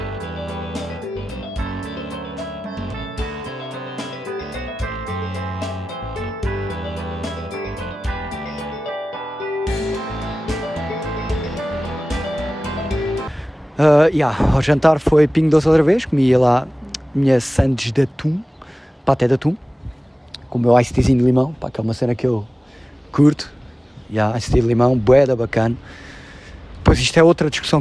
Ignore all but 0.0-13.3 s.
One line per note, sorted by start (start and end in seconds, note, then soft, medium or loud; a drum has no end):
0.00 0.15 G1 loud
0.00 1.01 G2 medium
0.00 0.73 E3 medium
0.00 0.48 A3 medium
0.00 0.20 E4 medium
0.00 0.22 A4 medium
0.00 1.53 B4 medium
0.20 0.95 E2 medium
0.20 1.58 E4 medium
0.20 0.35 B4 medium
0.20 closed hi-hat medium
0.36 0.49 D5 medium
0.47 1.53 G3 medium
0.47 1.58 A3 soft
0.47 0.61 B4 medium
0.47 closed hi-hat medium
0.62 0.76 B4 medium
0.74 1.01 B2 medium
0.74 0.89 D5 medium
0.74 snare loud
0.74 closed hi-hat medium
0.90 1.03 B4 medium
1.01 1.29 A2 medium
1.01 1.16 G4 medium
1.01 closed hi-hat medium
1.15 1.26 G1 medium
1.15 1.29 B4 medium
1.28 1.39 B1 medium
1.28 1.57 G2 medium
1.28 1.43 C5 medium
1.28 closed hi-hat medium
1.43 1.57 E5 medium
1.56 1.78 F#1 loud
1.56 2.64 F#2 medium
1.56 2.12 A3 medium
1.56 1.85 E4 medium
1.56 2.94 A4 medium
1.56 1.85 C5 medium
1.56 kick loud
1.56 closed hi-hat medium
1.83 2.58 D2 medium
1.83 2.40 E4 medium
1.83 1.97 A4 medium
1.83 closed hi-hat medium
1.97 2.10 C5 medium
2.10 3.16 F#3 medium
2.10 2.65 A3 soft
2.10 2.24 C5 medium
2.10 closed hi-hat medium
2.25 2.38 B4 medium
2.37 3.21 E4 medium
2.37 2.65 E5 medium
2.37 snare medium
2.64 3.16 F#2 medium
2.64 3.20 A3 medium
2.64 2.92 C5 medium
2.64 high tom medium
2.77 2.88 F#1 medium
2.77 mid tom medium
2.90 3.02 A1 medium
2.90 3.18 A4 medium
2.90 mid tom medium
2.94 3.21 A4 medium
3.18 3.40 D2 medium
3.18 4.79 D3 medium
3.18 3.72 B3 medium
3.18 3.46 E4 medium
3.18 3.46 A4 medium
3.18 kick medium
3.18 closed hi-hat medium
3.18 crash medium
3.22 4.54 F#4 medium
3.44 4.21 C3 medium
3.44 3.99 E4 medium
3.44 3.60 C5 medium
3.44 closed hi-hat medium
3.60 3.73 E5 medium
3.71 4.78 F#3 medium
3.71 4.26 B3 medium
3.71 3.85 C5 medium
3.71 closed hi-hat medium
3.86 3.99 C5 medium
3.98 4.83 E4 medium
3.98 4.13 E5 medium
3.98 snare loud
3.98 closed hi-hat medium
4.13 4.26 B4 medium
4.25 4.78 A2 medium
4.25 4.78 B3 medium
4.25 4.39 G4 medium
4.25 closed hi-hat medium
4.39 4.51 D2 medium
4.39 4.54 B4 medium
4.52 4.65 B1 medium
4.52 4.82 F#4 medium
4.52 4.68 C5 medium
4.52 closed hi-hat medium
4.68 4.81 E5 medium
4.79 5.02 A1 loud
4.79 6.40 A2 medium
4.79 5.35 C4 medium
4.79 5.07 G4 medium
4.79 5.08 C5 medium
4.79 kick medium
4.79 closed hi-hat medium
4.83 6.17 C5 medium
5.06 5.83 F#2 medium
5.06 5.62 G4 medium
5.06 5.22 A4 medium
5.06 closed hi-hat medium
5.22 5.34 C5 medium
5.34 5.89 E3 medium
5.34 5.89 C4 medium
5.34 5.49 C5 medium
5.34 closed hi-hat medium
5.49 5.62 B4 medium
5.62 6.46 G4 medium
5.62 5.89 E5 medium
5.62 snare medium
5.62 closed hi-hat medium
5.89 7.52 E3 medium
5.89 6.41 C4 medium
5.89 6.17 C5 medium
5.89 closed hi-hat medium
6.02 6.13 A1 medium
6.16 6.27 F#1 medium
6.16 6.43 A4 medium
6.16 6.41 A4 medium
6.16 closed hi-hat medium
6.43 6.64 G1 loud
6.43 8.03 G2 medium
6.43 6.97 A3 medium
6.43 6.71 E4 medium
6.43 6.71 G4 medium
6.43 7.79 B4 medium
6.43 kick loud
6.43 closed hi-hat medium
6.70 7.45 E2 medium
6.70 7.27 E4 medium
6.70 6.84 B4 medium
6.70 closed hi-hat medium
6.84 6.97 D5 medium
6.96 8.61 G3 medium
6.96 7.52 A3 medium
6.96 7.10 B4 medium
6.96 closed hi-hat medium
7.11 7.24 B4 medium
7.23 8.07 E4 medium
7.23 7.38 E5 medium
7.23 snare loud
7.23 closed hi-hat medium
7.37 7.51 B4 medium
7.51 8.03 D3 medium
7.51 8.06 A3 medium
7.51 7.65 G4 medium
7.51 closed hi-hat medium
7.65 7.76 G1 medium
7.65 7.79 B4 medium
7.77 7.89 F1 medium
7.77 8.04 B4 medium
7.77 7.91 C5 medium
7.77 closed hi-hat medium
7.91 8.05 D5 medium
8.04 8.26 E1 loud
8.04 9.68 E2 medium
8.04 8.60 D4 medium
8.04 8.33 G4 medium
8.04 8.32 B4 medium
8.04 kick loud
8.04 closed hi-hat medium
8.08 9.40 B4 medium
8.31 8.75 D2 medium
8.31 8.46 G4 medium
8.31 8.87 G4 medium
8.31 closed hi-hat medium
8.46 8.57 B4 medium
8.58 10.21 E3 medium
8.58 9.13 D4 medium
8.58 8.73 B4 medium
8.58 closed hi-hat medium
8.72 8.86 A4 medium
8.86 9.65 G4 medium
8.86 9.13 D5 medium
9.13 9.68 B2 medium
9.13 9.65 D4 medium
9.13 9.40 B4 medium
9.40 9.67 G4 medium
9.40 9.65 B4 medium
9.67 9.78 A1 loud
9.67 11.26 A2 medium
9.67 9.95 E3 medium
9.67 9.95 A3 medium
9.67 9.95 C4 medium
9.67 9.94 E4 loud
9.67 9.95 G4 loud
9.67 kick loud
9.67 crash loud
9.82 9.92 A1 medium
9.94 10.21 E3 medium
9.94 10.22 A3 medium
9.94 10.22 C4 medium
9.94 11.27 C4 medium
9.94 10.22 E4 medium
9.94 10.08 C5 medium
9.94 ride medium
10.08 10.30 A1 medium
10.08 10.21 A4 medium
10.21 10.49 E3 medium
10.21 10.77 E3 medium
10.21 10.48 A3 medium
10.21 10.48 C4 medium
10.21 10.47 E4 medium
10.21 10.48 G4 medium
10.21 ride medium
10.48 10.59 A1 medium
10.48 10.74 E3 medium
10.48 10.75 A3 medium
10.48 10.76 C4 medium
10.48 10.75 E4 medium
10.48 12.12 G4 medium
10.48 10.62 A4 medium
10.48 kick medium
10.48 snare loud
10.48 ride loud
10.63 10.76 D5 medium
10.75 10.87 E2 loud
10.75 11.02 E3 medium
10.75 11.62 E3 medium
10.75 11.02 A3 medium
10.75 11.01 C4 medium
10.75 11.01 E4 medium
10.75 10.89 E5 medium
10.75 ride medium
10.90 11.17 A4 medium
11.02 11.24 A1 medium
11.02 11.29 E3 medium
11.02 11.30 A3 medium
11.02 11.29 C4 medium
11.02 11.29 E4 medium
11.02 11.28 C5 medium
11.02 ride medium
11.17 11.30 C5 medium
11.29 11.40 E1 loud
11.29 12.91 E2 medium
11.29 11.57 E3 medium
11.29 11.57 G3 medium
11.29 11.57 B3 loud
11.29 11.57 E4 medium
11.29 11.44 A4 medium
11.29 kick loud
11.29 ride loud
11.44 11.54 E1 medium
11.44 11.57 B4 medium
11.57 11.84 E3 medium
11.57 11.85 G3 medium
11.57 11.84 B3 medium
11.57 12.89 D4 medium
11.57 11.84 E4 medium
11.57 11.83 D5 medium
11.57 ride medium
11.71 11.91 E1 medium
11.83 13.28 E3 medium
11.83 12.11 E3 medium
11.83 12.12 G3 medium
11.83 12.12 B3 medium
11.83 12.11 E4 medium
11.83 11.97 B4 medium
11.83 ride medium
11.97 12.10 D5 medium
12.10 12.21 E1 medium
12.10 12.37 E3 medium
12.10 12.38 G3 medium
12.10 12.38 B3 medium
12.10 12.38 E4 medium
12.10 12.89 G4 medium
12.10 12.24 B4 medium
12.10 kick medium
12.10 snare loud
12.10 ride loud
12.24 12.51 D5 medium
12.38 12.48 B1 loud
12.38 12.92 B2 medium
12.38 12.65 E3 medium
12.38 12.65 G3 medium
12.38 12.65 B3 medium
12.38 12.65 E4 medium
12.38 ride medium
12.51 12.63 B4 medium
12.64 12.85 E1 medium
12.64 12.91 E3 medium
12.64 12.92 G3 medium
12.64 12.92 B3 medium
12.64 12.92 E4 medium
12.64 12.77 B4 medium
12.64 12.88 C5 medium
12.64 ride medium
12.77 12.91 E5 medium
12.90 13.02 A1 loud
12.90 13.28 A2 medium
12.90 13.18 E3 medium
12.90 13.18 A3 medium
12.90 13.18 C4 medium
12.90 13.18 E4 medium
12.90 13.18 G4 medium
12.90 kick loud
12.90 ride medium
13.05 13.15 A1 medium
13.17 13.28 E3 medium
13.17 13.28 A3 medium
13.17 13.28 C4 medium
13.17 13.28 E4 medium
13.17 13.28 C5 medium
13.17 ride medium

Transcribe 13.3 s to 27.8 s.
Uh, yeah, ao jantar foi pingo doce outra vez, comia lá minha sandes de atum, paté de atum, com o meu ice teazinho de limão, pá, que é uma cena que eu curto, yeah, ice tea de limão, boeda bacana. Pois isto é outra discussão